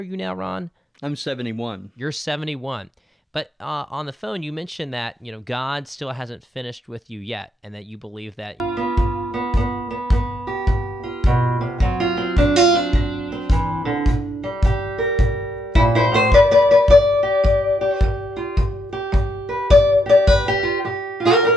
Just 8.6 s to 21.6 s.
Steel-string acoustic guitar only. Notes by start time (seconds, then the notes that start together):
Already playing: G2 B3 F4
8.77 B3
8.98 G2
9.34 B3
9.57 G2 B3
9.91 B3
10.11 G2 B3
10.47 G4
10.68 G2
11.04 F4
11.26 B2
11.61 C3
11.80 D3 F#3 C4 D4
12.00 F4
12.17 C4
12.38 D3 D4
12.56 F4
12.74 C4 D4
12.95 D3
13.32 C4
13.51 E3
13.85 D3
14.09 C3
14.44 G3
14.65 C3 G4
14.98 A#4
15.20 C3
15.75 A#2 E4 C5
15.95 E4 C5
16.12 A2 C5
16.34 G3 B4 D5
16.51 B4 D5
16.71 B4 D5
16.90 G3 D5
17.23 G4
17.44 G3
17.81 G4
18.04 G3
18.37 F4
18.57 G3
18.93 G4
19.12 G3
19.49 B4
19.70 G3 D5
20.06 G4 D5
20.27 G3 B4
20.48 G4
20.63 F4
20.85 G2 G4
21.20 F4
21.25 G4 A#4
21.43 G2 G4 A#4